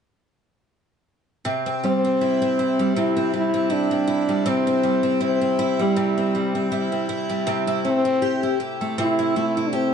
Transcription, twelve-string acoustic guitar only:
1.45 2.95 C3 medium
1.66 2.04 C4 medium
1.83 2.79 G3 soft
2.05 2.41 C4 medium
2.21 2.59 E4 medium
2.42 3.16 C4 medium
2.59 3.69 E4 medium
2.79 3.33 G3 medium
2.96 4.44 C3 medium
3.17 3.53 C4 medium
3.33 4.28 G3 soft
3.54 3.91 C4 soft
3.70 4.07 E4 medium
3.91 4.67 C4 soft
4.08 5.20 E4 medium
4.29 4.83 G3 soft
4.46 5.95 C3 medium
4.67 5.03 C4 medium
4.83 5.79 G3 medium
5.03 5.41 C4 medium
5.21 5.58 E4 medium
5.42 6.17 C4 medium
5.59 6.71 E4 medium
5.79 6.34 G3 medium
5.96 7.45 C3 medium
6.18 6.55 C4 soft
6.35 7.29 G3 soft
6.55 6.92 C4 soft
6.72 7.09 E4 medium
6.92 7.67 C4 medium
7.09 7.67 E4 medium
7.29 7.84 G3 medium
7.47 8.97 C3 medium
7.67 8.04 E4 medium
7.85 8.80 A3 medium
8.05 8.42 E4 medium
8.22 8.60 G4 medium
8.43 9.18 E4 medium
8.60 9.72 G4 medium
8.81 9.35 A3 medium
8.98 9.93 C3 medium
9.19 9.56 E4 medium
9.36 9.93 A3 medium
9.57 9.93 E4 medium
9.73 9.93 G4 medium

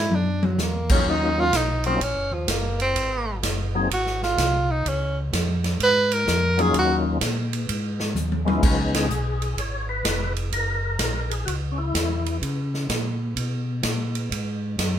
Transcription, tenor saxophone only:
0.00 0.16 E4 medium
0.15 0.47 D4 medium
0.45 0.63 F#3 medium
0.62 0.91 A#3 medium
0.91 1.12 C#4 medium
1.10 1.41 D#4 medium
1.40 1.58 F4 loud
1.56 1.86 D#4 medium
1.86 2.05 C4 medium
2.03 2.35 C#4 medium
2.33 2.53 F3 medium
2.51 2.81 A#3 medium
2.82 3.40 C4 medium
3.93 4.21 F#4 medium
4.24 4.72 F4 medium
4.71 4.90 D#4 medium
4.89 5.18 C#4 medium
5.83 6.15 B4 loud
6.14 6.63 A#4 loud
6.61 6.75 G#4 medium
6.79 6.96 F#4 medium

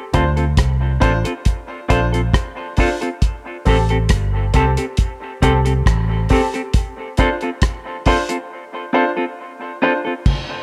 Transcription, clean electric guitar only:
0.14 0.24 C4 medium
0.14 0.24 F4 medium
0.14 0.24 A4 medium
0.37 0.45 C4 soft
0.37 0.44 F4 soft
0.37 0.44 A4 medium
1.01 1.11 C4 medium
1.01 1.12 F4 medium
1.01 1.12 A4 medium
1.25 1.33 C4 soft
1.25 1.32 F4 soft
1.25 1.32 A4 medium
1.89 1.99 C4 medium
1.89 2.00 F4 medium
1.89 2.00 A4 loud
2.13 2.21 C4 soft
2.13 2.21 F4 medium
2.13 2.20 A4 medium
2.79 2.88 C4 medium
2.79 2.89 F4 medium
2.79 2.89 A4 medium
3.01 3.09 C4 soft
3.01 3.09 F4 soft
3.01 3.08 A4 medium
3.67 3.77 C4 medium
3.67 3.77 G4 medium
3.67 3.77 A4 medium
3.90 3.98 C4 soft
3.90 3.97 G4 medium
3.90 3.97 A4 medium
4.55 4.64 C4 medium
4.55 4.65 G4 medium
4.55 4.65 A4 medium
4.77 4.85 C4 soft
4.77 4.85 G4 medium
4.77 4.84 A4 medium
5.42 5.52 C4 medium
5.42 5.52 G4 medium
5.42 5.53 A4 medium
5.65 5.73 C4 soft
5.65 5.73 G4 soft
5.65 5.72 A4 medium
6.31 6.40 C4 medium
6.31 6.41 G4 medium
6.31 6.41 A4 medium
6.54 6.61 C4 soft
6.54 6.61 G4 medium
6.54 6.61 A4 medium
7.19 7.28 C4 medium
7.19 7.29 F4 medium
7.19 7.29 A4 loud
7.42 7.49 C4 soft
7.42 7.49 F4 soft
7.42 7.49 A4 medium
8.06 8.16 C4 medium
8.06 8.16 F4 medium
8.06 8.17 A4 medium
8.29 8.37 C4 soft
8.29 8.36 F4 soft
8.29 8.36 A4 medium
8.93 9.04 C4 medium
8.93 9.04 F4 medium
8.93 9.04 A4 medium
9.17 9.25 C4 soft
9.17 9.24 F4 soft
9.17 9.24 A4 medium
9.82 9.92 C4 medium
9.82 9.92 F4 medium
9.82 9.93 A4 medium
10.05 10.13 C4 soft
10.05 10.13 F4 soft
10.05 10.12 A4 medium

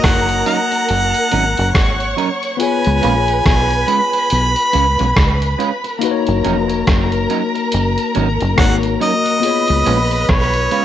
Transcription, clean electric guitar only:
0.46 0.57 F#3 medium
0.46 0.57 C#4 loud
0.46 0.57 D#4 medium
0.46 0.58 A#4 medium
0.71 muted clean electric guitar stroke medium
1.31 1.42 F#3 medium
1.31 1.43 C#4 medium
1.31 1.43 D#4 loud
1.31 1.43 A#4 loud
1.57 muted clean electric guitar stroke soft
2.16 2.28 F#3 medium
2.16 2.28 C#4 loud
2.16 2.28 D#4 medium
2.16 2.28 A#4 loud
3.02 3.13 G#3 medium
3.02 3.13 C#4 medium
3.02 3.14 F4 loud
3.02 3.14 B4 loud
3.87 3.99 G#3 medium
3.87 3.99 C#4 medium
3.87 3.99 F4 medium
3.87 3.99 B4 medium
4.13 muted clean electric guitar stroke soft
4.73 4.84 G#3 medium
4.73 4.84 C#4 medium
4.73 4.85 F4 medium
4.73 4.85 B4 medium
4.98 5.05 G#3 medium
4.98 5.05 C#4 medium
4.98 5.05 F4 medium
4.98 5.04 B4 medium
5.58 5.70 G#3 medium
5.58 5.70 C#4 medium
5.58 5.70 F4 medium
5.58 5.70 B4 loud
5.84 muted clean electric guitar stroke medium
6.44 6.55 F#3 medium
6.44 6.55 C#4 medium
6.44 6.56 D#4 loud
6.44 6.56 A#4 loud
7.29 7.41 F#3 medium
7.29 7.41 C#4 medium
7.29 7.41 D#4 medium
7.29 7.41 A#4 medium
7.55 muted clean electric guitar stroke soft
8.15 8.26 F#3 medium
8.15 8.26 C#4 loud
8.15 8.26 D#4 medium
8.15 8.27 A#4 medium
8.40 muted clean electric guitar stroke soft
9.00 9.11 F#3 medium
9.00 9.12 C#4 medium
9.00 9.12 D#4 loud
9.00 9.12 A#4 medium
9.85 9.97 G#3 medium
9.85 9.97 C#4 medium
9.85 9.97 F4 medium
9.85 9.97 B4 loud
10.71 10.82 G#3 medium
10.71 10.82 C#4 medium
10.71 10.83 F4 medium
10.71 10.83 B4 loud

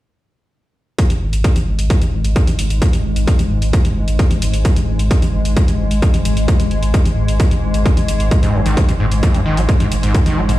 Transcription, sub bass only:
1.10 1.21 G#1 medium
1.21 1.32 G#1 medium
1.33 1.44 G#1 medium
1.56 1.66 G#1 medium
1.67 1.78 G#1 loud
1.79 1.90 G#1 medium
2.02 2.12 G#1 medium
2.13 2.24 G#1 loud
2.24 2.36 G#1 medium
2.47 2.58 G#1 medium
2.59 2.70 G#1 loud
2.70 2.81 G#1 medium
2.93 3.04 G#1 medium
3.05 3.16 G#1 medium
3.16 3.27 G#1 medium
3.39 3.50 G#1 medium
3.50 3.61 G#1 loud
3.62 3.73 G#1 medium
3.85 3.96 G#1 medium
3.96 4.07 G#1 loud
4.08 4.19 G#1 medium
4.31 4.41 G#1 medium
4.42 4.53 G#1 loud
4.53 4.65 G#1 medium
4.76 4.87 G#1 medium
4.88 4.99 G#1 loud
4.99 5.10 G#1 medium
5.22 5.33 G#1 medium
5.33 5.44 G#1 loud
5.45 5.56 G#1 medium
5.68 5.79 G#1 medium
5.79 5.90 G#1 loud
5.91 6.02 G#1 medium
6.14 6.24 G#1 medium
6.25 6.36 G#1 loud
6.37 6.48 G#1 medium
6.60 6.70 G#1 medium
6.71 6.82 G#1 loud
6.82 6.94 G#1 medium
7.05 7.16 G#1 medium
7.17 7.28 G#1 loud
7.28 7.39 G#1 medium
7.51 7.62 G#1 medium
7.63 7.74 G#1 loud
7.74 7.85 G#1 medium
7.97 8.08 G#1 medium
8.08 8.19 G#1 loud
8.20 8.31 G#1 medium
8.43 8.54 G#1 medium
8.54 8.65 G#1 loud
8.66 8.77 G#1 medium
8.89 8.99 G#1 medium
9.00 9.11 G#1 loud
9.12 9.23 G#1 medium
9.34 9.45 G#1 medium
9.46 9.57 G#1 loud
9.57 9.68 G#1 medium
9.80 9.91 G#1 medium
9.92 10.03 G#1 loud
10.03 10.14 G#1 medium
10.26 10.37 G#1 medium
10.37 10.48 G#1 loud
10.49 10.58 G#1 medium

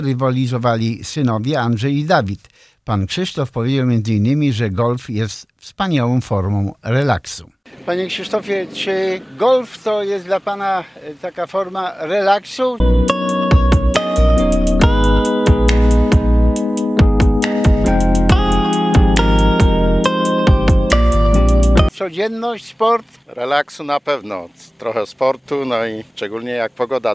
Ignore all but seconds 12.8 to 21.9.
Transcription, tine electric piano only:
12.80 14.36 F#3 medium
12.80 14.37 B3 medium
12.80 14.38 C#4 medium
12.80 14.84 D4 medium
12.80 14.39 D#4 medium
12.80 14.84 A#4 loud
12.80 13.17 B4 medium
14.36 14.66 F#3 medium
14.36 14.67 B3 medium
14.36 14.68 C#4 medium
14.36 14.68 D#4 medium
14.36 14.68 C#5 medium
14.80 15.25 G#3 medium
14.80 15.26 B3 medium
14.80 15.26 D#4 medium
14.84 15.27 G#4 loud
15.45 16.49 G#3 medium
15.45 16.50 B3 medium
15.45 16.50 D#4 medium
15.49 16.51 G#4 medium
16.97 17.57 G#3 medium
16.97 17.58 B3 medium
16.97 17.58 D#4 medium
17.01 17.59 G#4 medium
17.84 18.72 F3 medium
17.84 18.72 G#3 medium
17.84 18.73 C4 medium
17.84 18.73 D#4 medium
17.88 18.74 G5 medium
18.92 20.11 F3 medium
18.92 20.12 G#3 medium
18.92 20.12 C4 medium
18.92 20.13 D#4 medium
18.96 20.13 G4 medium
21.32 21.62 F3 medium
21.32 21.63 G#3 medium
21.32 21.63 C4 medium
21.32 21.64 D4 medium
21.36 21.64 G4 medium
21.75 21.89 F3 medium
21.75 21.89 A#3 medium
21.75 21.89 D#4 medium
21.80 21.89 G4 medium

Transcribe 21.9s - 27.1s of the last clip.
codzienność, sport? Relaksu na pewno, trochę sportu, no i szczególnie jak pogoda